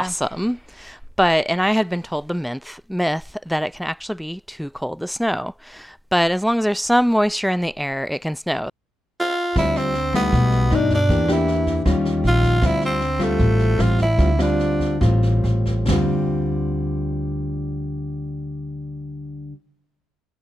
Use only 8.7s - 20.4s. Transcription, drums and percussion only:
9.56 kick, cross-stick, snare
9.75 snare
9.94 snare
10.14 kick, cross-stick, snare
10.33 kick, snare
10.52 snare
10.71 cross-stick, snare
10.90 kick, snare
11.10 kick, snare
11.28 cross-stick, snare
11.48 snare
11.67 kick, snare
11.86 kick, cross-stick, snare
12.05 snare
12.24 snare
12.43 kick, snare
12.62 kick, cross-stick, snare
12.81 snare
13.01 snare
13.20 kick, cross-stick, snare
13.39 kick, snare
13.59 snare
13.79 cross-stick, snare
13.98 kick, snare
14.18 kick, snare
14.39 cross-stick, snare
14.60 snare
14.80 kick, snare
15.01 kick, cross-stick, snare
15.23 snare
15.44 snare
15.66 kick, snare
15.88 snare, floor tom, open hi-hat

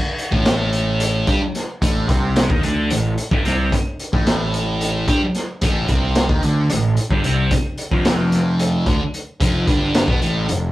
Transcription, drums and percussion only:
0.19 closed hi-hat
0.32 kick
0.45 snare, closed hi-hat
0.73 closed hi-hat
1.00 closed hi-hat
1.27 kick, closed hi-hat
1.55 snare, closed hi-hat
1.82 kick, closed hi-hat
2.09 kick, snare, closed hi-hat
2.36 snare, closed hi-hat
2.50 kick
2.63 closed hi-hat
2.90 closed hi-hat
3.18 closed hi-hat
3.31 kick
3.45 snare, closed hi-hat
3.72 kick, closed hi-hat
4.00 closed hi-hat
4.13 kick
4.26 snare, closed hi-hat
4.54 closed hi-hat
4.81 closed hi-hat
5.08 kick, snare, closed hi-hat
5.35 snare, closed hi-hat
5.61 kick, closed hi-hat
5.88 kick, closed hi-hat
6.15 snare, closed hi-hat
6.29 kick
6.43 closed hi-hat
6.70 closed hi-hat
6.97 closed hi-hat
7.11 kick
7.24 closed hi-hat
7.51 kick, closed hi-hat
7.78 closed hi-hat
7.91 kick
8.05 snare, closed hi-hat
8.32 snare, closed hi-hat
8.59 closed hi-hat
8.86 kick, closed hi-hat
9.14 closed hi-hat
9.41 kick, closed hi-hat
9.68 kick, closed hi-hat
9.95 snare, closed hi-hat
10.08 kick
10.22 closed hi-hat
10.49 closed hi-hat

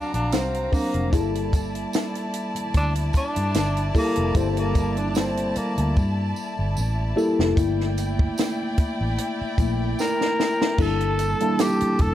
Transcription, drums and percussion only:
0.14 closed hi-hat
0.32 snare, closed hi-hat, tambourine
0.54 closed hi-hat
0.73 kick, open hi-hat, tambourine
0.94 closed hi-hat
1.13 kick, closed hi-hat, tambourine
1.35 closed hi-hat
1.53 kick, closed hi-hat, tambourine
1.75 closed hi-hat
1.93 snare, closed hi-hat, tambourine
2.15 closed hi-hat
2.33 closed hi-hat, tambourine
2.56 closed hi-hat
2.74 kick, closed hi-hat, tambourine
2.95 closed hi-hat
3.13 kick, closed hi-hat, tambourine
3.36 closed hi-hat
3.54 snare, closed hi-hat, tambourine
3.77 closed hi-hat
3.95 kick, open hi-hat, tambourine
4.16 closed hi-hat
4.35 kick, closed hi-hat, tambourine
4.57 closed hi-hat
4.75 kick, closed hi-hat, tambourine
4.97 closed hi-hat
5.15 snare, closed hi-hat, tambourine
5.37 closed hi-hat
5.55 closed hi-hat, tambourine
5.78 closed hi-hat
5.97 kick, tambourine
6.36 tambourine
6.77 tambourine
7.18 tambourine
7.40 snare
7.57 kick, closed hi-hat, tambourine
7.81 snare
7.98 closed hi-hat, tambourine
8.19 kick
8.38 snare, closed hi-hat, tambourine
8.78 kick, closed hi-hat, tambourine
9.18 closed hi-hat
9.58 kick, closed hi-hat, tambourine
9.99 snare, tambourine
10.21 snare
10.40 snare, tambourine
10.62 snare
10.78 kick, crash, tambourine
11.00 closed hi-hat
11.19 closed hi-hat, tambourine
11.40 closed hi-hat
11.59 snare, closed hi-hat, tambourine
11.80 closed hi-hat
11.99 kick, closed hi-hat, tambourine

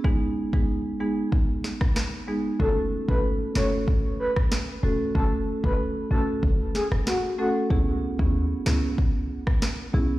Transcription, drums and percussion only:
0.04 kick
0.53 kick
1.32 kick
1.64 snare
1.81 kick, cross-stick
1.96 cross-stick, snare
2.60 kick
3.09 kick
3.55 cross-stick, snare
3.88 kick
4.36 kick, cross-stick
4.52 cross-stick, snare
5.15 kick
5.64 kick
6.43 kick
6.75 snare
6.92 cross-stick
7.07 cross-stick, snare
7.70 kick
8.19 kick
8.66 cross-stick, snare
8.98 kick
9.47 kick, cross-stick
9.62 cross-stick, snare

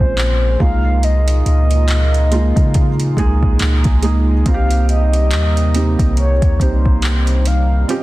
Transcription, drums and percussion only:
0.00 kick
0.18 clap
0.60 kick
1.03 closed hi-hat
1.28 closed hi-hat
1.46 closed hi-hat
1.71 closed hi-hat
1.88 clap, closed hi-hat
2.14 closed hi-hat
2.32 closed hi-hat
2.56 kick, closed hi-hat
2.74 kick, closed hi-hat
3.00 closed hi-hat
3.17 kick, closed hi-hat
3.43 kick
3.59 clap, closed hi-hat
3.84 kick, closed hi-hat
4.03 closed hi-hat
4.46 kick, closed hi-hat
4.71 closed hi-hat
4.89 closed hi-hat
5.13 closed hi-hat
5.31 clap, closed hi-hat
5.57 closed hi-hat
5.75 closed hi-hat
5.99 kick, closed hi-hat
6.17 closed hi-hat
6.42 kick, closed hi-hat
6.60 kick, closed hi-hat
6.86 kick
7.02 clap, closed hi-hat
7.27 closed hi-hat
7.46 closed hi-hat
7.89 closed hi-hat

